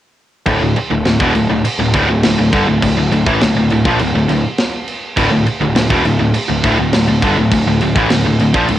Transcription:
0.46 D1 D2 A2, kick, crash
0.61 D1 D2 A2
0.76 muted picked electric bass stroke, muted distorted electric guitar stroke, crash
0.91 D1 D2 A2
1.05 D1 D2 A2, snare, crash
1.20 E1 E2 B2, kick
1.35 D1 D2 A2, crash
1.49 D1 D2 A2
1.64 muted picked electric bass stroke, muted distorted electric guitar stroke, crash
1.79 D1 D2 A2
1.93 D1 D2 A2, kick, crash
2.09 D1 D2 A2
2.23 D1 D2 A2, snare, crash
2.38 D1 D2 A2
2.52 G1 G2 D3, kick, crash
2.68 D1 D2 A2
2.82 D1 D2 A2, kick, crash
2.97 D1 D2 A2
3.12 D1 D2 A2, crash
3.26 A1 A2 E3, kick
3.41 D1 D2 A2, snare, crash
3.55 D1 D2 A2
3.70 D1 D2 A2, crash
3.85 A#1 A#2 F3, kick
3.99 D1 D2 A2, crash
4.15 D1 D2 A2
4.29 D1 D2 A2, crash
4.58 snare, crash
4.87 crash
5.17 D1 D2 A2, kick, crash
5.31 D1 D2 A2
5.46 muted picked electric bass stroke, muted distorted electric guitar stroke, crash
5.61 D1 D2 A2
5.76 D1 D2 A2, snare, crash
5.90 E1 E2 B2, kick
6.05 D1 D2 A2, crash
6.20 D1 D2 A2
6.34 muted picked electric bass stroke, muted distorted electric guitar stroke, crash
6.49 D1 D2 A2
6.64 D1 D2 A2, kick, crash
6.79 D1 D2 A2
6.93 D1 D2 A2, snare, crash
7.08 D1 D2 A2
7.22 G1 G2 D3, kick, crash
7.37 D1 D2 A2
7.51 D1 D2 A2, kick, crash
7.67 D1 D2 A2
7.81 D1 D2 A2, crash
7.95 A1 A2 E3, kick
8.10 D1 D2 A2, snare, crash
8.25 D1 D2 A2
8.39 D1 D2 A2, crash
8.54 A#1 A#2 F3, kick
8.68 D1 D2 A2, crash

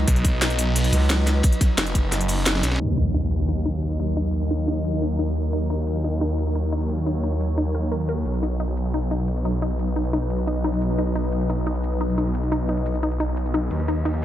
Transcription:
Already playing: F#3 D#4 B4 D#5
0.08 B1, kick, closed hi-hat, ride
0.16 closed hi-hat
0.25 kick, closed hi-hat, ride
0.41 snare, closed hi-hat, ride
0.50 closed hi-hat
0.58 closed hi-hat, ride
0.76 closed hi-hat, open hi-hat
0.84 closed hi-hat
0.92 C#2, closed hi-hat, ride
1.10 snare, closed hi-hat, ride
1.27 snare, closed hi-hat, ride
1.43 kick, closed hi-hat, ride
1.52 closed hi-hat
1.61 kick, snare, closed hi-hat, ride
1.78 F#1, snare, closed hi-hat, ride
1.87 closed hi-hat
1.95 kick, closed hi-hat, ride
2.12 snare, closed hi-hat
2.21 closed hi-hat
2.28 closed hi-hat, open hi-hat
2.46 snare, closed hi-hat, ride
2.55 snare, ride
2.63 B1, snare, closed hi-hat, ride
2.71 snare, ride
2.76 snare, ride
2.80 D#2 F#3 D#4 A#4 D#5, closed hi-hat, impact
2.89 closed hi-hat
2.97 D#4, closed hi-hat, shaker
3.14 D#4, closed hi-hat
3.23 closed hi-hat
3.32 closed hi-hat, shaker
3.48 D#4, closed hi-hat
3.57 closed hi-hat
3.66 D#4, closed hi-hat, shaker
3.83 closed hi-hat
3.91 shaker
4.00 D#4, closed hi-hat, shaker
4.17 D#4, closed hi-hat
4.25 closed hi-hat
4.34 closed hi-hat, shaker
4.51 D#4, closed hi-hat
4.59 closed hi-hat
4.68 D#4, open hi-hat, shaker
4.85 closed hi-hat, shaker
4.93 closed hi-hat
5.02 D#4, closed hi-hat, shaker
5.19 D#4, closed hi-hat
5.28 shaker
5.36 closed hi-hat, shaker
5.53 D#4 C#5, closed hi-hat
5.62 closed hi-hat
5.70 D#4, closed hi-hat, shaker
5.87 closed hi-hat
5.96 closed hi-hat
6.04 D#4, closed hi-hat, shaker
6.21 D#4, closed hi-hat
6.30 closed hi-hat
6.38 closed hi-hat, shaker
6.55 D#4, closed hi-hat
6.64 shaker
6.72 D#4, closed hi-hat, shaker
6.89 closed hi-hat
6.98 closed hi-hat
7.06 D#4, closed hi-hat, shaker
7.24 D#4, closed hi-hat
7.32 closed hi-hat
7.41 open hi-hat, shaker
7.58 D#4, closed hi-hat, shaker
7.66 closed hi-hat
7.75 A#4, closed hi-hat, shaker
7.92 A#4, closed hi-hat
8.00 shaker
8.09 A#4, closed hi-hat, shaker
8.26 B1 D#4 B4 D#5, closed hi-hat
8.34 closed hi-hat
8.43 D#4, closed hi-hat, shaker
8.60 D#4, closed hi-hat
8.68 closed hi-hat
8.77 closed hi-hat, shaker
8.94 D#4, closed hi-hat
9.03 closed hi-hat
9.11 D#4, closed hi-hat, shaker
9.28 closed hi-hat
9.37 shaker
9.45 D#4, closed hi-hat, shaker
9.62 D#4, closed hi-hat
9.71 closed hi-hat
9.79 closed hi-hat, shaker
9.96 D#4, closed hi-hat
10.05 closed hi-hat
10.13 D#4, open hi-hat, shaker
10.30 closed hi-hat, shaker
10.39 closed hi-hat
10.47 D#4, closed hi-hat, shaker
10.64 D#4, closed hi-hat
10.73 shaker
10.81 closed hi-hat, shaker
10.98 D#4, closed hi-hat
11.07 closed hi-hat
11.15 D#4, closed hi-hat, shaker
11.32 closed hi-hat
11.41 closed hi-hat
11.50 D#4, closed hi-hat, shaker
11.67 D#4, closed hi-hat
11.75 closed hi-hat
11.84 closed hi-hat, shaker
12.01 D#4, closed hi-hat
12.09 shaker
12.18 D#4, closed hi-hat, shaker
12.35 closed hi-hat
12.43 closed hi-hat
12.52 D#4, closed hi-hat, shaker
12.69 D#4, closed hi-hat
12.77 closed hi-hat
12.86 open hi-hat, shaker
12.95 shaker
13.03 D#4, closed hi-hat, shaker
13.12 closed hi-hat
13.20 D#4, closed hi-hat, shaker
13.37 closed hi-hat
13.46 shaker
13.54 D#4, closed hi-hat, shaker
13.71 D#2, closed hi-hat, ride
13.80 closed hi-hat
13.88 D#4, closed hi-hat, ride, shaker
14.05 D#4, closed hi-hat, ride
14.14 closed hi-hat

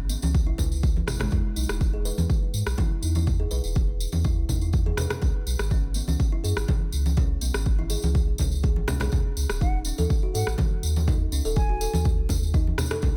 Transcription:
Already playing: G#1
0.09 B3, tambourine
0.22 C#2 C#4, tambourine, high conga
0.34 kick, tambourine
0.47 G#1 E4
0.58 C#2 B4, kick, tambourine, low conga
0.72 tambourine
0.83 kick, tambourine
0.96 high conga
1.07 G#1 E4, cross-stick, tambourine, low conga
1.20 G#1 G#3, cross-stick, tambourine, low conga
1.31 E2 E4, kick, tambourine, low conga
1.56 B1 D#4, tambourine
1.69 E1 E4, cross-stick, tambourine
1.81 kick, tambourine
1.94 G#4
2.05 B4, tambourine
2.18 E2, tambourine, high conga
2.30 kick, tambourine
2.54 G#2, tambourine
2.66 B1, cross-stick, tambourine
2.78 E4, kick, tambourine, high conga, low conga
3.02 E2 D#4, tambourine
3.15 E4, tambourine, high conga
3.27 kick, tambourine, low conga
3.40 G#4
3.51 B1 B4, tambourine
3.64 E1, tambourine
3.75 kick, tambourine
4.00 tambourine
4.12 E2, tambourine, high conga
4.24 E4, kick, tambourine
4.38 B1
4.49 E2 D#4, kick, tambourine, low conga
4.61 E4, tambourine
4.73 kick, tambourine
4.86 G#4, high conga
4.97 E2 B4, cross-stick, tambourine, low conga
5.10 cross-stick, tambourine, low conga
5.22 C#2, kick, tambourine, low conga
5.46 B1, tambourine
5.59 G#1, cross-stick, tambourine
5.71 C#4, kick, tambourine
5.94 B3, tambourine
6.08 C#2 C#4, tambourine, high conga
6.20 kick, tambourine
6.32 E4
6.44 F#2 G#4, tambourine
6.57 G#1, cross-stick, tambourine
6.68 kick, tambourine, high conga, low conga
6.92 C#2, tambourine
7.06 tambourine, high conga
7.17 C#4, kick, tambourine, low conga
7.41 B1 B3, tambourine
7.54 G#1 C#4, cross-stick, tambourine
7.66 kick, tambourine
7.79 E4, high conga
7.90 G#4, tambourine
8.02 C#2, tambourine, high conga
8.15 kick, tambourine
8.28 G#1
8.38 C#2, kick, tambourine, high conga, low conga
8.52 tambourine
8.63 G#4, kick, tambourine
8.76 G#1, high conga
8.88 C#2 C#4, cross-stick, tambourine, low conga
9.00 B1 G#4, cross-stick, tambourine, low conga
9.12 D#2, kick, tambourine, low conga
9.37 C#2, tambourine
9.49 D#1, cross-stick, tambourine
9.61 D#4 F#5, kick, tambourine
9.85 C#4, tambourine
9.98 D#2 A4, tambourine, high conga
10.10 kick, tambourine
10.23 F#4
10.34 G#2 A4 F#5, tambourine
10.47 A1, cross-stick, tambourine
10.58 kick, tambourine, high conga, low conga
10.83 D#2, tambourine
10.96 tambourine, high conga
11.08 D#4, kick, tambourine, low conga
11.32 C#2 C#4, tambourine
11.45 D#1 A4, tambourine
11.56 G#5, kick, tambourine
11.69 F#4
11.81 A4, tambourine
11.93 D#2, tambourine, high conga
12.05 kick, tambourine
12.18 A1
12.29 D#2, kick, tambourine, low conga
12.43 tambourine
12.54 D#4, kick, tambourine
12.67 high conga
12.78 D#2 C#4, cross-stick, tambourine, low conga
12.91 A4, cross-stick, tambourine, low conga
13.02 C#2, kick, tambourine, low conga

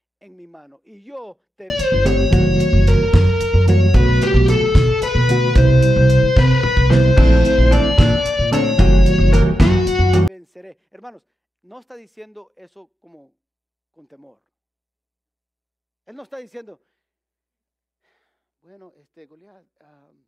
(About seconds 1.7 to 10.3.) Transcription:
Already playing: D5
1.79 muted upright bass stroke, closed hi-hat
1.86 C5
1.92 G1
2.05 D3 A3 C4 G4 C#5, closed hi-hat
2.31 F#1 E3 G3 A#3 F#4, kick, closed hi-hat
2.60 closed hi-hat
2.73 F#1
2.87 A#4, closed hi-hat
3.00 muted upright bass stroke
3.13 F#2 A#4, kick, snare, closed hi-hat
3.40 muted upright bass stroke, closed hi-hat
3.54 F#2
3.67 E3 G3 A#3 F#4 C#5, closed hi-hat
3.94 B1 D3 A3 B3 F#4 B4, kick, closed hi-hat
4.22 G4, closed hi-hat
4.34 B1
4.48 A4, closed hi-hat
4.61 muted upright bass stroke
4.75 B2, kick, snare, closed hi-hat
5.01 B4, muted upright bass stroke, closed hi-hat
5.15 B2
5.29 D3 A3 B3 F#4, closed hi-hat
5.55 C2 B2 C3 G3 E4 C5, kick, closed hi-hat
5.82 closed hi-hat
5.96 C2
6.10 closed hi-hat
6.23 muted upright bass stroke
6.36 C3 B4, kick, snare
6.63 muted upright bass stroke, mid tom
6.76 C2, kick
6.90 C3 G3 B3 E4 C5, snare
7.17 A#1 D3 E3 A3 C4 D4 E4 A4, kick, crash
7.45 closed hi-hat
7.58 A#1
7.71 E3 C4 D4 A4 D5, closed hi-hat
7.85 muted upright bass stroke
7.98 A#2 E3 C4 D4 A4, kick, snare, closed hi-hat
8.25 muted upright bass stroke, closed hi-hat
8.39 A#2
8.51 D3 A3 C4 D4 A4 C#5, closed hi-hat
8.78 F#1 E3 G3 A#3 C#4 F#4 G4, kick, closed hi-hat
9.06 closed hi-hat
9.18 F#1
9.33 E3 A#3 C#4 G4 A#4, closed hi-hat
9.46 muted upright bass stroke
9.60 F#2 E3 A#3 C#4 F#4 G4, kick, snare, closed hi-hat
9.86 muted upright bass stroke, closed hi-hat
9.99 F#2
10.13 E3 G3 A#3 C#4 F#4 G4, closed hi-hat

